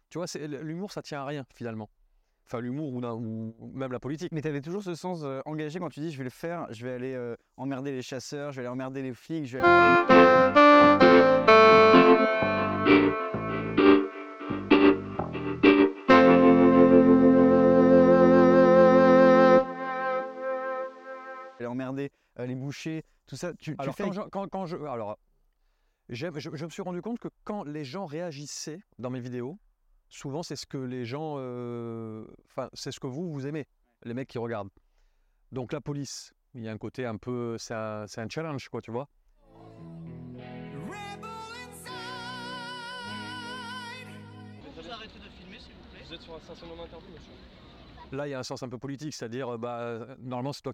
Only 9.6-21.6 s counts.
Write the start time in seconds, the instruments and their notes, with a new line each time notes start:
9.62 fingered electric bass F1, tenor saxophone F4
9.88 tonewheel organ F2 C3
10.09 fingered electric bass G1, tonewheel organ F3 A3 C4, tenor saxophone C4, clean electric guitar C4 F4 A4
10.34 tonewheel organ F2 C3
10.56 tenor saxophone D4
10.79 fingered electric bass G1, tonewheel organ F2 C3
11.00 fingered electric bass A1, tonewheel organ F3 A3 C4, tenor saxophone C4, clean electric guitar C4 F4 A4
11.47 fingered electric bass G1, tenor saxophone A3
11.71 tonewheel organ F2 C3
11.93 tonewheel organ F3 A3 C4, clean electric guitar C4 F4 A4
12.17 tonewheel organ A3 C4
12.42 fingered electric bass G1
12.86 fingered electric bass A#1, clean electric guitar D4 G4 A#4
13.34 fingered electric bass A1
13.78 clean electric guitar D4 G4 A#4
14.49 fingered electric bass G1
14.71 fingered electric bass G1, clean electric guitar D4 G4 A#4
15.18 fingered electric bass E1
15.63 clean electric guitar D4 G4 A#4
16.08 fingered electric bass F1, tonewheel organ F3 A3 C4, clean electric guitar C4 F4, tenor saxophone C4
16.13 clean electric guitar A4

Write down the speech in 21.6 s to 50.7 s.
aller emmerder euh, les bouchers, tout ça. Tu, tu Alors, fais quand je, quand, quand je, alors je, je me suis rendu compte que quand les gens réagissaient dans mes vidéos, souvent c'est ce que les gens, enfin c'est ce que vous vous aimez, les mecs qui regardent. Donc la police, il y a un côté un peu, c'est un, c'est un challenge quoi, tu vois. Vous êtes sur un monsieur. Là, il y a un sens un peu politique, c'est-à-dire, euh, bah, normalement, c'est toi